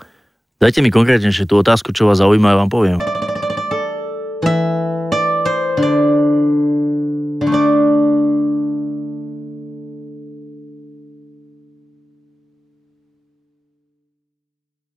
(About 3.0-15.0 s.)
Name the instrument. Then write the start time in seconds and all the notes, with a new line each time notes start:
guzheng
Already playing: G3 G4 E5 G5
3.00 D5
3.07 D5
3.15 D5
3.22 D5
3.28 D5
3.35 D5
3.42 D5
3.50 D5
3.57 D5
3.71 A4
4.42 E3 E5
5.12 D5
5.45 C5
5.77 D3
5.82 D5
7.41 D3
7.47 A3
7.52 D4 D5